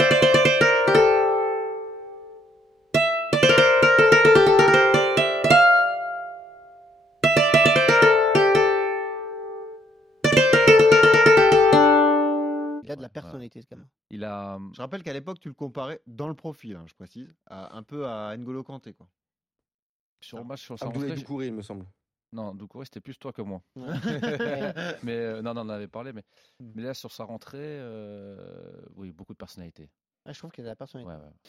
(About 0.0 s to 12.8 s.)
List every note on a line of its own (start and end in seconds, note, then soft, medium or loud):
0.00 0.22 C5 medium
0.00 0.10 D5 medium
0.00 0.61 E5 medium
0.00 0.14 G5 medium
0.11 0.34 D5 medium
0.22 0.45 C5 medium
0.34 1.33 D5 medium
0.45 1.51 C5 medium
0.61 1.01 A#4 medium
0.87 2.13 G4 soft
0.95 2.35 A4 medium
2.94 3.86 E5 medium
3.33 4.31 D5 medium
3.43 3.57 C5 medium
3.49 3.82 A#4 medium
3.58 4.63 C5 medium
3.82 4.04 A#4 medium
3.98 4.18 A4 medium
4.12 4.31 A#4 medium
4.25 4.46 A4 medium
4.35 5.61 G4 medium
4.46 4.65 A4 medium
4.59 4.67 A#4 medium
4.68 5.81 A#4 medium
4.74 5.79 C5 medium
4.94 5.92 D5 medium
5.17 5.44 E5 medium
5.44 5.56 E5 medium
5.50 6.75 F5 medium
7.24 7.53 E5 medium
7.37 7.65 D5 medium
7.54 8.45 E5 medium
7.65 8.64 D5 medium
7.76 8.81 C5 medium
7.88 8.08 A#4 medium
8.02 8.54 A4 medium
8.35 9.61 G4 medium
8.55 9.72 A4 medium
10.24 10.32 D5 medium
10.32 11.31 D5 medium
10.37 11.42 C5 medium
10.53 10.73 A#4 medium
10.67 10.79 A4 medium
10.79 10.98 A4 medium
10.92 11.09 A#4 medium
11.03 11.20 A4 medium
11.13 11.32 A#4 medium
11.26 11.51 A4 medium
11.37 12.63 G4 medium
11.52 12.69 A4 medium
11.73 12.83 D4 medium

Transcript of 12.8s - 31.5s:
Il a de la ouais, ouais. personnalité, ce gamin. Il a. Je rappelle qu'à l'époque, tu le comparais dans le profil, hein, je précise, à- un peu à N'Golo Kanté. Quoi. Sur le match, sur sa rentrée, Doucouré, il me semble. Non, Doucouré, c'était plus toi que moi. Mais euh, non, non, on en avait parlé. Mais, Mm. mais là, sur sa rentrée, euh, oui, beaucoup de personnalité. Ah, je trouve qu'il a de la personnalité. Ouais, ouais.